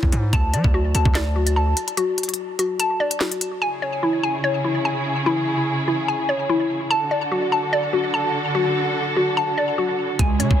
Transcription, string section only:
3.62 C#3 C#4 E4 G#4
6.91 D3 D4 F#4 A4
10.19 C#3 C#4 E4 G#4

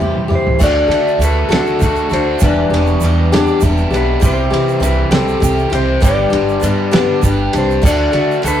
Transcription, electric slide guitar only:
0.35 C5
0.64 D5
1.24 B4
1.53 A4
2.14 C5
2.44 D5
3.96 B4
4.26 C5
4.85 B4
5.14 A4
5.75 C5
6.05 D5
7.58 C5
7.87 D5
8.48 B4

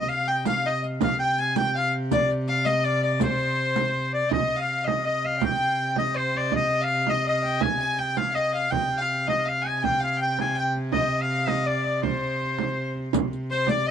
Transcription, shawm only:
Already playing: D#5
0.09 F5
0.28 G5
0.47 F5
0.66 D#5
1.03 F5
1.19 G5
1.39 G#5
1.57 G5
1.77 F5
2.13 D5
2.49 F5
2.66 D#5
2.85 D5
3.03 D5
3.23 C5
4.14 D5
4.32 D#5
4.61 F5
4.87 D#5
5.06 D#5
5.25 F5
5.45 G5
5.99 D#5
6.16 C5
6.37 D5
6.56 D#5
6.84 F5
7.10 D#5
7.29 D#5
7.62 G#5
7.99 G5
8.17 F5
8.35 D#5
8.54 F5
8.71 G5
9.01 F5
9.29 D#5
9.48 F5
9.68 G#5
9.84 G5
10.04 F5
10.22 G5
10.41 G#5
10.58 G5
10.92 D#5
11.22 F5
11.48 D#5
11.67 D5
12.02 C5
13.52 C5
13.70 D5

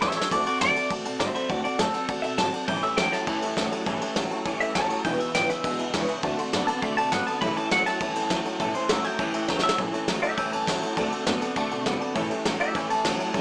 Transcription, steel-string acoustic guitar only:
0.01 A2 E3 G3 C#4 G4 A4
0.16 G3 C#4 G4 A4
0.31 D3 A3 C4 F#4 A4
0.46 C4 F#4 A4
0.61 D3 A3 C4 F#4 A4
0.75 C4 F#4 A4
0.90 A3 C4 F#4 A4
1.05 C4 F#4 A4
1.19 D3 A3 C4 F#4 A4
1.34 C4 F#4 A4
1.49 D3 A3 C4 F#4 A4
1.64 C4 F#4 A4
1.79 D3 A3 C4 F#4 A4
1.93 C4 F#4 A4
2.08 A3 C4 F#4 A4
2.23 C4 F#4 A4
2.38 D3 A3 C4 F#4 A4
2.55 C4 F#4
2.68 A2 E3 G3 C#4 G4 A4
2.82 G3 C#4 G4 A4
2.97 A2 E3 G3 C#4 G4 A4
3.13 G3 C#4 G4 A4
3.27 G3 C#4 G4 A4
3.41 G3 C#4 G4 A4
3.56 A2 E3 G3 C#4 G4 A4
3.71 G3 C#4 G4 A4
3.85 A2 E3 G3 C#4 G4 A4
4.00 G3 C#4 G4 A4
4.15 A2 E3 G3 C#4 G4 A4
4.30 G3 C#4 G4 A4
4.44 G3 C#4 G4 A4
4.60 G3 C#4 G4 A4
4.75 A2 E3 G3 C#4 G4 A4
4.89 G3 C#4 G4 A4
5.05 E3 G#3 D4 E4 B4
5.19 D4 E4 B4
5.34 E3 G#3 D4 E4 B4
5.49 D4 E4 B4
5.63 G#3 D4 E4 B4
5.78 D4 E4 B4
5.93 E3 G#3 D4 E4 B4
6.08 D4 E4 B4
6.22 D3 A3 C4 F#4 A4
6.37 C4 F#4 A4
6.52 D3 A3 C4 F#4 A4
6.67 C4 F#4 A4
6.82 A3 C4 F#4 A4
6.97 C4 F#4 A4
7.11 D3 A3 C4 F#4 A4
7.26 C4 F#4 A4
7.41 A2 E3 G3 C#4 E4 A4
7.56 G3 C#4 E4 A4
7.70 A2 E3 G3 C#4 E4 A4
7.85 G3 C#4 E4 A4
8.00 G3 C#4 E4 A4
8.14 G3 C#4 E4 A4
8.29 A2 E3 G3 C#4 E4 A4
8.44 G3 C#4 E4 A4
8.59 A2 E3 G3 C#4 E4 A4
8.73 G3 C#4 E4 A4
8.88 A2 E3 G3 C#4 E4 A4
9.04 G3 C#4 E4 A4
9.19 G3 C#4 E4 A4
9.33 G3 C#4 E4 A4
9.48 A2 E3 G3 C#4 E4 A4
9.63 G3 C#4 E4 A4
9.79 A2 E3 G3 C#4 E4 A4
9.93 G3 C#4 E4 A4
10.08 A2 E3 G3 C#4 E4 A4
10.23 G3 C#4 E4 A4
10.37 G3 C#4 E4 A4
10.52 G3 C#4 E4 A4
10.67 A2 E3 G3 C#4 E4 A4
10.82 G3 C#4 E4 A4
10.97 D3 A3 C4 F#4 A4
11.12 C4 F#4 A4
11.27 D3 A3 C4 F#4 A4
11.41 C4 F#4 A4
11.55 A3 C4 F#4 A4
11.71 C4 F#4 A4
11.86 D3 A3 C4 F#4 A4
12.00 C4 F#4 A4
12.15 A2 E3 G3 C#4 G4 A4
12.29 G3 C#4 G4 A4
12.44 A2 E3 G3 C#4 G4 A4
12.59 G3 C#4 G4 A4
12.74 G3 C#4 G4 A4
12.89 G3 C#4 G4 A4
13.04 A2 E3 G3 C#4 G4 A4
13.19 G3 C#4 G4 A4
13.34 A2 E3 G3 C#4 G4 A4

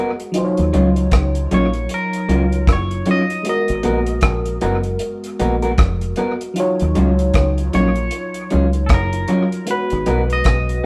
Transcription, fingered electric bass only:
0.59 D#2
0.75 C#2
1.12 C#2
1.52 A#1
2.29 C#2
2.68 F#1
3.70 G#1
3.85 A#1
4.23 A#1
4.63 F#1
5.41 A#1
5.79 F1
6.82 D#2
6.97 C#2
7.35 C#2
7.75 A#1
8.54 C#2
8.90 F#1
9.92 G#1
10.08 B1
10.46 B1

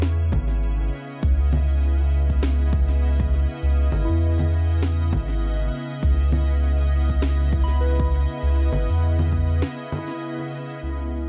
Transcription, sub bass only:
Already playing: E2
0.33 G#1
1.23 C#2
3.62 C#2
3.92 G#1
4.09 E2
5.13 G#1
6.03 C#2
8.43 C#2
8.72 G#1
8.89 E2
10.82 C#2

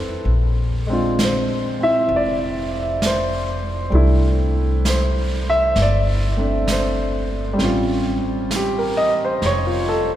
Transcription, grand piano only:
Already playing: G3 A3 C4 D4 E4 A4 B4 C5
0.87 G#3 C4 D4
0.93 F4
1.24 C5
1.80 C4 E4 E5
2.16 D5
3.06 C5
3.90 G3 A3 D4
3.95 E4
4.89 C5
5.50 E5
5.82 D5
6.36 A3 C4 D4
6.72 C5
7.53 G3
7.57 C4 C#4
7.64 F4
8.56 G4
8.78 A#4
8.97 D#5
9.25 C5
9.46 C#5
9.67 F4
9.89 A4

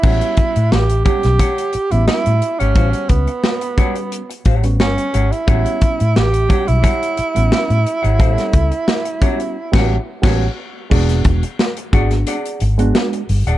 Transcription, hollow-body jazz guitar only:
0.03 G4 C#5 F#5
0.56 muted hollow-body jazz guitar stroke
0.89 muted hollow-body jazz guitar stroke
1.05 G4 C#5 F#5
1.39 G4 C#5 F#5
1.73 muted hollow-body jazz guitar stroke
1.92 muted hollow-body jazz guitar stroke
2.08 muted hollow-body jazz guitar stroke
2.26 muted hollow-body jazz guitar stroke
2.60 G4 C#5 F#5
2.76 F#4 C5 F5
2.89 G4 C#5 F#5
3.28 muted hollow-body jazz guitar stroke
3.62 muted hollow-body jazz guitar stroke
3.78 G4 C#5 F#5
3.96 muted hollow-body jazz guitar stroke
4.30 muted hollow-body jazz guitar stroke
4.46 G4 C#5 F#5
4.64 muted hollow-body jazz guitar stroke
4.80 muted hollow-body jazz guitar stroke
4.97 muted hollow-body jazz guitar stroke
5.14 G4 C#5 F#5
5.32 muted hollow-body jazz guitar stroke
5.47 G4 C#5 F#5
5.99 muted hollow-body jazz guitar stroke
6.32 muted hollow-body jazz guitar stroke
6.49 G4 C#5 F#5
6.67 muted hollow-body jazz guitar stroke
6.82 G4 C#5 F#5
7.17 muted hollow-body jazz guitar stroke
7.35 muted hollow-body jazz guitar stroke
7.51 muted hollow-body jazz guitar stroke
7.69 muted hollow-body jazz guitar stroke
8.03 G4 C#5 F#5
8.19 F#4 C5 F5
8.32 G4 C#5 F#5
8.72 muted hollow-body jazz guitar stroke
9.05 muted hollow-body jazz guitar stroke
9.22 G4 C#5 F#5
9.40 muted hollow-body jazz guitar stroke
9.74 G4 C#5 F#5
10.24 G4 C#5 F#5
10.92 G#4 D5 F#5
11.44 muted hollow-body jazz guitar stroke
11.78 muted hollow-body jazz guitar stroke
11.94 G#4 D5 F#5
12.11 muted hollow-body jazz guitar stroke
12.27 G#4 D5 F#5
12.61 muted hollow-body jazz guitar stroke
12.79 muted hollow-body jazz guitar stroke
12.95 muted hollow-body jazz guitar stroke
13.14 muted hollow-body jazz guitar stroke
13.47 G#4 D5 F#5

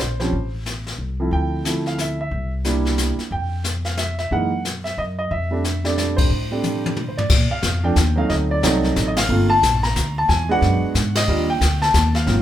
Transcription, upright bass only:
0.00 A#1
0.33 A1
0.98 C2
1.31 D2
2.31 C2
3.17 muted upright bass stroke
3.31 F2
4.31 F#2
4.97 F#2
5.31 F2
6.30 A2
7.30 A#2
7.50 muted upright bass stroke
7.63 F2
7.96 D#2
8.29 D2
8.63 C2
8.96 A1
9.29 G1
9.63 A#1
9.96 D2
10.29 E2
10.61 F#2
10.82 muted upright bass stroke
10.95 G#2
11.28 D#2
11.61 D2
11.94 D#2
12.27 G#1

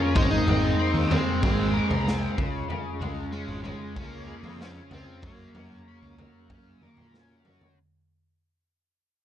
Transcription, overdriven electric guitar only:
Already playing: G#3 C#4 F4 A#4
0.15 G#3
0.46 C4
0.79 C4
1.10 G#3
1.42 C4
1.73 A#4
2.06 C4
2.38 C#3
2.69 C#3
3.01 G#3
3.34 C#4
3.65 G#3
3.96 C#4
4.28 G#4
4.60 C#4
4.92 F4
5.23 F#3
5.55 C#4
5.88 C#4
6.19 F#3
6.50 C#4
6.83 A#4
7.15 C#4
7.46 F#4

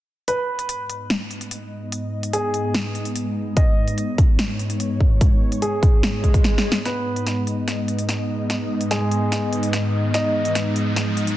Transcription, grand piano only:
0.28 B4
2.33 G#4
3.57 D#5
5.62 G#4
6.85 B3 B4
8.91 G#3 G#4
10.14 D#4 D#5

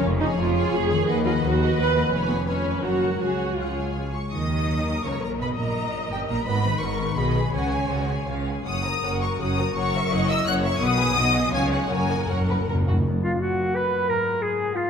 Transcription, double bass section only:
0.03 F1
0.38 F1
0.73 F1
1.07 D#2
1.42 D#2
1.78 D#2
2.13 F1
2.84 F#1
3.22 C#2
4.33 D#2
5.06 C#2
5.23 A#1
5.41 B1
5.59 A#1
6.12 G1
6.30 A#1
6.47 G#1
6.82 G#1
7.18 B1
7.54 C#2
7.92 C#2
8.30 C#2
8.67 F#1
9.04 F#1
9.40 F#1
9.76 F#1
10.11 F#1
10.46 F#1
10.82 B1
11.17 B1
11.54 C#2
11.91 F#1
12.31 F#1
12.70 F#1

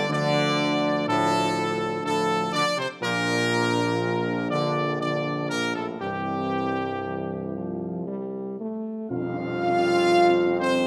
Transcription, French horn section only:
Already playing: G3
0.11 F3 D4
1.07 F3 D4
2.04 F3 D4
3.01 F3 D4
5.00 F3 D4
6.01 E3 C4
7.04 E3
7.54 F3
8.06 G3
8.58 A3
9.10 F4
10.60 C4

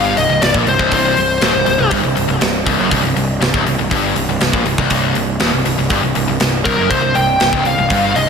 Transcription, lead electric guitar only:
Already playing: F5
0.17 D#5
0.42 D5
0.69 C5
0.94 C5
6.65 A#4
6.90 C5
7.15 G5
7.67 F5
8.16 D#5

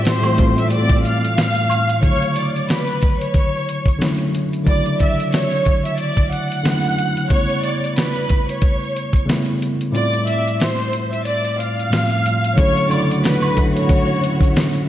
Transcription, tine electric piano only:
Already playing: A2 G3 A3 C4 E4 F4
0.21 A2 E3 G3 A3 C4
0.26 F4
0.37 A2 G3 A3 C4 E4
0.41 F4
2.01 C#3 D3 F3 A3
2.06 F#3 E4
3.99 D3 F#3 A3 C#4
4.03 E4
4.64 C#3 D3 F#3 A3
4.68 E4
6.63 D3 F#3 A3 C#4
6.67 E4
7.29 C#3 G3 A3 B3
7.33 E4
9.25 C#3 G3 A3 B3
9.30 E4
9.92 A2 G3 A3 C4 E4
9.96 F4
11.90 A2 F3 G3 A3 C4
11.94 F4
12.56 D3 F#3 A3 C#4
12.60 E4
12.89 C#3 D3 F#3 A3
12.93 E4
13.54 D3 F#3 A3 C#4
13.59 E4

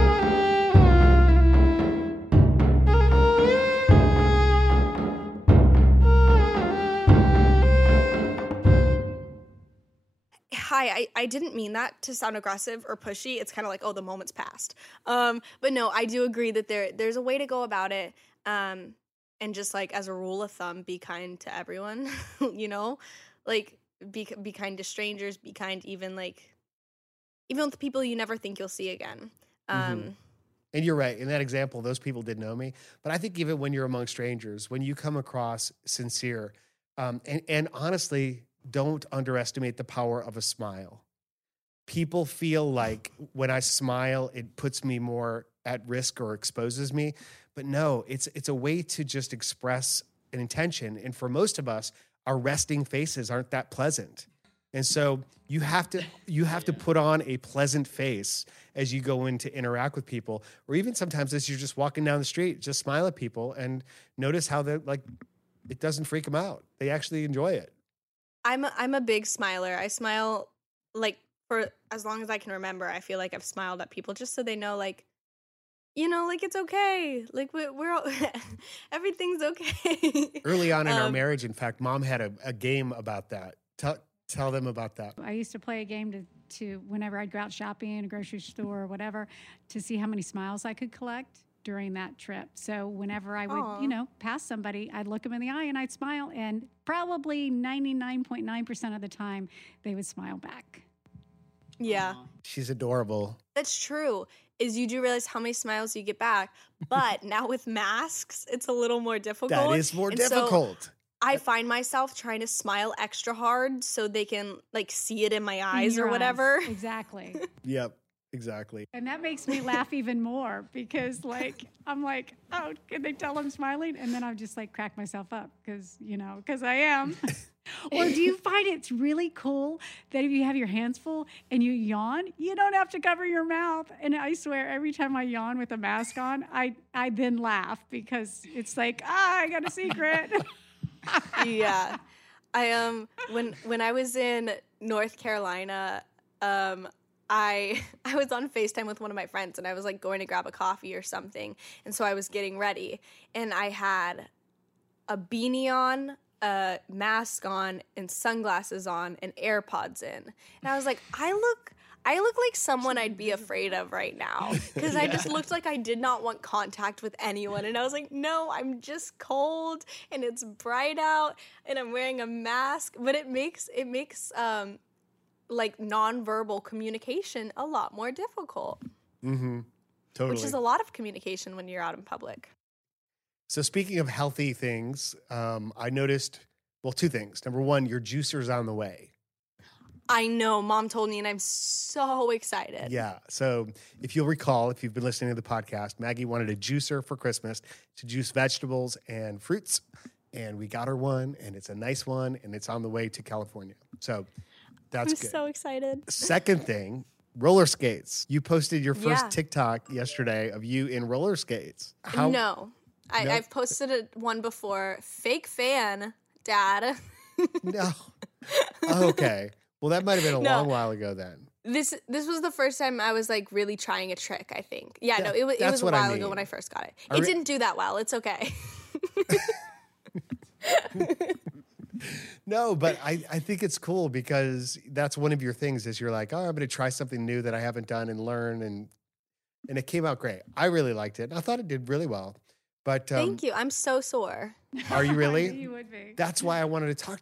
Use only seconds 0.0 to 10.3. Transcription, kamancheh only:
Already playing: G#4
0.19 G4
0.72 F4
1.28 E4
1.36 F4
1.41 E4
2.87 G#4
2.93 A#4
3.01 G#4
3.11 A#4
3.38 C5
3.91 G#4
6.03 A#4
6.30 G#4
6.57 G4
6.62 F4
6.71 G4
7.11 G4
7.63 C5
8.65 C5

